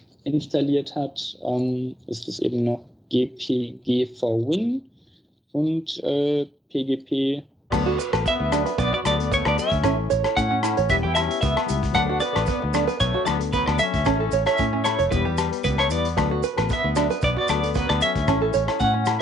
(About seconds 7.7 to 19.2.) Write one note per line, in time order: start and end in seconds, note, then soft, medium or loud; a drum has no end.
7.70 7.97 D2 medium
7.70 7.86 F#3 medium
7.70 7.99 B3 medium
7.70 7.86 B3 medium
7.70 7.84 B3 medium
7.70 7.87 F#4 medium
7.70 7.85 A4 medium
7.70 7.99 D5 medium
7.70 kick medium
7.70 cross-stick medium
7.70 crash medium
7.70 low agogo medium
7.70 maracas medium
7.86 8.03 B3 soft
7.86 7.97 F#4 medium
7.86 8.03 F#4 soft
7.86 8.02 A4 medium
7.98 8.10 B4 medium
7.98 closed hi-hat soft
7.98 maracas medium
8.13 8.25 A1 loud
8.13 8.30 B3 soft
8.13 8.29 F#4 soft
8.13 8.29 A4 medium
8.13 8.23 B4 medium
8.13 cross-stick medium
8.13 closed hi-hat soft
8.13 low agogo medium
8.25 8.37 B3 medium
8.25 8.76 B3 medium
8.25 8.76 E5 loud
8.25 kick medium
8.25 closed hi-hat soft
8.25 maracas medium
8.40 8.64 D2 medium
8.40 8.50 B3 medium
8.51 8.68 F#3 medium
8.51 8.69 B3 medium
8.51 8.63 D4 medium
8.51 8.69 F#4 medium
8.51 8.69 A4 medium
8.51 cross-stick medium
8.51 closed hi-hat soft
8.51 low agogo medium
8.51 maracas loud
8.66 8.76 B4 medium
8.66 closed hi-hat soft
8.66 maracas soft
8.78 8.91 B1 medium
8.78 8.90 B3 medium
8.78 8.93 B3 medium
8.78 8.92 D5 medium
8.78 kick medium
8.78 closed hi-hat medium
8.78 maracas medium
8.93 9.01 B3 medium
8.93 9.03 F#4 medium
8.93 8.99 D5 medium
9.03 9.42 D2 medium
9.03 9.18 F#3 medium
9.03 9.19 B3 medium
9.03 9.18 F#4 medium
9.03 9.17 A4 medium
9.03 9.33 D5 medium
9.03 cross-stick medium
9.03 closed hi-hat medium
9.03 low agogo medium
9.03 maracas medium
9.08 9.31 B3 medium
9.18 9.35 B3 soft
9.18 9.34 A4 soft
9.18 muted nylon-string guitar stroke soft
9.18 closed hi-hat soft
9.32 9.46 A3 medium
9.32 9.43 B3 medium
9.32 9.47 C#5 medium
9.32 kick medium
9.32 closed hi-hat soft
9.32 maracas medium
9.45 9.57 D2 medium
9.45 9.56 B3 medium
9.45 9.59 D5 medium
9.45 cross-stick medium
9.45 low agogo medium
9.49 9.59 B3 medium
9.56 9.74 F#3 medium
9.56 9.74 B3 medium
9.56 9.74 F#4 medium
9.56 9.75 A4 medium
9.56 10.08 E5 medium
9.56 closed hi-hat soft
9.56 maracas loud
9.61 10.08 C#4 medium
9.71 9.83 D2 medium
9.71 kick medium
9.71 closed hi-hat soft
9.71 maracas soft
9.83 10.08 A1 loud
9.83 9.98 C#4 medium
9.83 9.96 C#4 medium
9.83 9.97 E4 medium
9.83 9.95 A4 medium
9.83 kick medium
9.83 cross-stick medium
9.83 closed hi-hat soft
9.83 low agogo medium
9.83 maracas medium
9.96 10.13 E4 soft
9.96 10.12 A4 soft
10.10 10.24 A1 medium
10.10 10.22 C#5 medium
10.10 closed hi-hat soft
10.10 maracas medium
10.23 10.40 E4 soft
10.23 10.39 A4 soft
10.23 10.35 C#5 medium
10.23 cross-stick medium
10.23 closed hi-hat soft
10.23 low agogo medium
10.37 10.74 A2 medium
10.37 10.48 C#4 medium
10.37 10.87 C#4 medium
10.37 10.86 F#5 loud
10.37 kick medium
10.37 closed hi-hat soft
10.37 maracas medium
10.51 10.61 C#4 medium
10.62 10.79 C#4 medium
10.62 10.75 E4 medium
10.62 10.80 E4 medium
10.62 10.80 A4 medium
10.62 cross-stick medium
10.62 closed hi-hat soft
10.62 low agogo medium
10.62 maracas medium
10.77 10.89 A1 medium
10.77 10.87 C#5 medium
10.77 closed hi-hat soft
10.77 maracas soft
10.89 11.03 E1 loud
10.89 11.06 G3 medium
10.89 11.06 B3 medium
10.89 11.01 B3 medium
10.89 10.97 B3 medium
10.89 11.06 E4 medium
10.89 11.06 G4 medium
10.89 10.95 E5 loud
10.89 kick medium
10.89 closed hi-hat medium
10.89 maracas medium
11.03 11.28 E2 medium
11.03 11.16 E4 medium
11.03 11.14 G4 medium
11.03 11.14 G5 loud
11.15 11.29 G3 medium
11.15 11.28 B3 medium
11.15 11.27 E4 medium
11.15 11.26 G4 medium
11.15 11.40 E5 medium
11.15 cross-stick medium
11.15 closed hi-hat medium
11.15 low agogo medium
11.15 maracas medium
11.19 11.42 C#4 medium
11.28 11.45 B3 soft
11.28 11.44 E4 soft
11.28 11.44 G4 medium
11.28 closed hi-hat medium
11.41 11.55 C#2 medium
11.41 11.54 B3 medium
11.41 11.92 B3 medium
11.41 11.91 E5 medium
11.41 kick medium
11.41 closed hi-hat medium
11.41 maracas medium
11.56 11.67 B3 medium
11.56 cross-stick medium
11.56 low agogo medium
11.66 11.84 G3 medium
11.66 11.84 B3 medium
11.66 11.84 E4 medium
11.66 11.85 G4 medium
11.66 maracas medium
11.70 11.93 C#2 medium
11.70 closed hi-hat medium
11.82 kick medium
11.82 closed hi-hat medium
11.82 maracas soft
11.93 12.19 D2 medium
11.93 12.08 F#3 medium
11.93 12.07 B3 medium
11.93 12.04 A4 medium
11.93 12.19 F#5 loud
11.93 muted nylon-string guitar stroke medium
11.93 kick medium
11.93 cross-stick medium
11.93 closed hi-hat soft
11.93 low agogo medium
11.93 maracas medium
11.97 12.20 D4 medium
12.06 12.24 B3 soft
12.06 12.23 D4 medium
12.06 12.19 F#4 medium
12.06 12.23 A4 medium
12.20 12.33 B4 medium
12.20 12.96 D5 loud
12.20 closed hi-hat soft
12.20 maracas medium
12.24 12.98 B3 medium
12.33 12.47 A1 loud
12.33 12.51 B3 soft
12.33 12.50 D4 soft
12.33 12.49 A4 medium
12.33 12.46 B4 medium
12.33 cross-stick medium
12.33 closed hi-hat soft
12.33 low agogo medium
12.46 12.59 B3 medium
12.46 kick medium
12.46 closed hi-hat medium
12.46 maracas medium
12.62 12.87 D2 medium
12.62 muted five-string banjo stroke medium
12.73 12.90 F#3 medium
12.73 12.90 B3 medium
12.73 12.85 D4 medium
12.73 12.91 D4 medium
12.73 12.91 A4 medium
12.73 cross-stick medium
12.73 closed hi-hat medium
12.73 low agogo medium
12.73 maracas loud
12.87 12.98 B4 medium
12.87 closed hi-hat soft
12.87 maracas soft
13.00 13.13 B1 loud
13.00 13.12 B3 medium
13.00 13.25 C#5 medium
13.00 kick loud
13.00 closed hi-hat medium
13.00 maracas medium
13.04 13.27 A3 medium
13.14 13.24 F#4 medium
13.25 13.64 D2 medium
13.25 13.40 F#3 medium
13.25 13.40 B3 medium
13.25 13.39 D4 medium
13.25 13.38 A4 medium
13.25 13.33 D5 medium
13.25 cross-stick medium
13.25 closed hi-hat soft
13.25 low agogo medium
13.25 maracas medium
13.30 13.41 B3 medium
13.39 13.56 B3 soft
13.39 13.56 D4 soft
13.39 13.55 A4 soft
13.39 closed hi-hat medium
13.53 13.72 F#3 medium
13.53 13.65 B3 medium
13.53 13.66 B4 medium
13.53 kick medium
13.53 closed hi-hat soft
13.53 maracas medium
13.66 13.79 D2 loud
13.66 13.78 B3 medium
13.66 13.79 D5 medium
13.66 cross-stick medium
13.66 low agogo medium
13.70 13.81 B3 medium
13.77 13.95 F#3 medium
13.77 13.95 B3 medium
13.77 13.96 D4 medium
13.77 13.96 A4 medium
13.77 14.42 E5 medium
13.77 closed hi-hat soft
13.77 maracas medium
13.82 14.44 C#4 medium
13.94 14.05 D2 medium
13.94 kick medium
13.94 closed hi-hat medium
13.94 maracas soft
14.05 14.30 A1 loud
14.05 14.19 C#4 medium
14.05 14.17 C#4 medium
14.05 14.20 E4 medium
14.05 14.18 A4 medium
14.05 kick medium
14.05 cross-stick medium
14.05 closed hi-hat soft
14.05 low agogo medium
14.05 maracas medium
14.19 14.36 E4 soft
14.19 14.35 A4 medium
14.19 14.30 A4 medium
14.31 14.45 A1 medium
14.31 14.44 C#5 medium
14.31 closed hi-hat soft
14.31 maracas loud
14.46 14.62 E4 soft
14.46 14.61 A4 medium
14.46 14.57 C#5 medium
14.46 14.84 E5 loud
14.46 cross-stick medium
14.46 closed hi-hat soft
14.46 low agogo medium
14.46 maracas soft
14.50 14.84 C#4 medium
14.57 14.96 A2 medium
14.57 14.70 C#4 medium
14.57 kick medium
14.57 closed hi-hat medium
14.57 maracas medium
14.73 14.83 C#4 medium
14.84 15.11 A3 medium
14.84 15.01 C#4 medium
14.84 14.97 E4 medium
14.84 15.02 E4 medium
14.84 15.03 A4 medium
14.84 15.09 C#5 medium
14.84 cross-stick medium
14.84 closed hi-hat soft
14.84 low agogo medium
14.84 maracas loud
14.99 15.11 F1 medium
14.99 15.09 C#5 medium
14.99 closed hi-hat soft
14.99 maracas soft
15.11 15.24 E1 loud
15.11 15.27 G3 medium
15.11 15.28 B3 medium
15.11 15.23 B3 medium
15.11 15.28 E4 medium
15.11 15.63 B4 medium
15.11 15.28 B4 medium
15.11 kick loud
15.11 closed hi-hat medium
15.11 maracas medium
15.15 15.62 G3 medium
15.25 15.50 E2 medium
15.25 15.35 G4 medium
15.37 15.51 G3 medium
15.37 15.52 B3 medium
15.37 15.52 E4 medium
15.37 15.50 B4 medium
15.37 cross-stick medium
15.37 closed hi-hat medium
15.37 low agogo medium
15.37 maracas medium
15.51 15.68 B3 soft
15.51 15.67 B4 medium
15.51 closed hi-hat medium
15.51 maracas soft
15.64 15.91 C#2 medium
15.64 15.76 B3 medium
15.64 15.78 B4 medium
15.64 kick medium
15.64 closed hi-hat soft
15.64 maracas medium
15.68 15.79 G3 medium
15.78 15.91 A3 medium
15.78 15.89 B3 medium
15.78 15.90 C#5 medium
15.78 cross-stick medium
15.78 low agogo medium
15.89 16.15 E2 medium
15.89 16.06 G3 medium
15.89 16.07 B3 medium
15.89 16.41 B3 medium
15.89 16.07 E4 medium
15.89 16.07 B4 medium
15.89 16.40 D5 medium
15.89 closed hi-hat medium
15.89 maracas loud
16.04 closed hi-hat medium
16.04 maracas soft
16.17 16.41 D2 medium
16.17 16.31 F#3 medium
16.17 16.30 B3 medium
16.17 16.28 B3 medium
16.17 16.29 F#4 medium
16.17 16.28 A4 medium
16.17 kick medium
16.17 cross-stick medium
16.17 closed hi-hat medium
16.17 low agogo medium
16.17 maracas medium
16.30 16.46 B3 soft
16.30 16.46 F#4 medium
16.30 16.41 F#4 medium
16.30 16.45 A4 medium
16.43 16.55 B4 medium
16.43 closed hi-hat soft
16.43 maracas medium
16.57 16.69 A1 loud
16.57 16.73 B3 soft
16.57 16.73 F#4 soft
16.57 16.72 A4 medium
16.57 16.68 B4 medium
16.57 cross-stick medium
16.57 closed hi-hat soft
16.57 low agogo medium
16.69 16.82 B3 medium
16.69 17.20 B3 medium
16.69 kick medium
16.69 closed hi-hat medium
16.69 maracas medium
16.73 17.20 E5 medium
16.84 17.08 D2 medium
16.84 16.94 B3 medium
16.95 17.12 F#3 medium
16.95 17.12 B3 medium
16.95 17.07 D4 medium
16.95 17.13 F#4 medium
16.95 17.13 A4 medium
16.95 cross-stick medium
16.95 closed hi-hat soft
16.95 low agogo medium
16.95 maracas loud
17.10 17.20 B4 medium
17.10 closed hi-hat medium
17.10 maracas soft
17.22 17.36 B1 loud
17.22 17.34 B3 medium
17.22 17.37 B3 medium
17.22 17.36 D5 medium
17.22 kick loud
17.22 closed hi-hat medium
17.22 maracas medium
17.37 17.49 B3 medium
17.37 17.47 F#4 medium
17.37 17.49 D5 medium
17.48 17.86 D2 medium
17.48 17.63 F#3 medium
17.48 17.63 B3 medium
17.48 17.75 B3 medium
17.48 17.63 F#4 medium
17.48 17.62 A4 medium
17.48 17.77 D5 medium
17.48 cross-stick medium
17.48 closed hi-hat medium
17.48 low agogo medium
17.48 maracas medium
17.63 17.79 B3 soft
17.63 17.78 F#4 soft
17.63 17.78 A4 medium
17.63 closed hi-hat medium
17.74 17.89 F#3 medium
17.74 17.87 B3 medium
17.74 17.89 B4 medium
17.74 kick medium
17.74 closed hi-hat soft
17.74 maracas medium
17.89 18.01 D2 medium
17.89 17.99 B3 medium
17.89 18.02 B3 medium
17.89 18.01 D5 medium
17.89 cross-stick medium
17.89 low agogo medium
18.01 18.18 F#3 medium
18.01 18.18 B3 medium
18.01 18.78 C#4 medium
18.01 18.18 F#4 medium
18.01 18.18 A4 medium
18.01 18.80 E5 medium
18.01 closed hi-hat soft
18.01 maracas medium
18.15 18.27 D2 medium
18.15 kick medium
18.15 closed hi-hat medium
18.15 maracas soft
18.27 18.52 A1 loud
18.27 18.41 C#4 medium
18.27 18.40 C#4 medium
18.27 18.42 E4 medium
18.27 18.40 A4 medium
18.27 kick medium
18.27 cross-stick medium
18.27 closed hi-hat soft
18.27 low agogo medium
18.27 maracas medium
18.41 18.58 E4 soft
18.41 18.57 A4 medium
18.41 18.52 A4 medium
18.53 18.67 A1 medium
18.53 18.65 C#5 medium
18.53 closed hi-hat soft
18.53 maracas medium
18.66 18.84 E4 soft
18.66 18.83 A4 medium
18.66 18.78 C#5 medium
18.66 cross-stick medium
18.66 closed hi-hat soft
18.66 low agogo medium
18.80 19.18 A2 medium
18.80 18.92 C#4 medium
18.80 19.19 C#4 medium
18.80 19.18 F#5 loud
18.80 kick medium
18.80 closed hi-hat soft
18.80 maracas medium
18.94 19.05 C#4 medium
19.05 19.21 C#4 medium
19.05 19.21 E4 medium
19.05 19.18 E4 medium
19.05 19.21 A4 medium
19.05 cross-stick medium
19.05 closed hi-hat soft
19.05 low agogo medium
19.05 maracas loud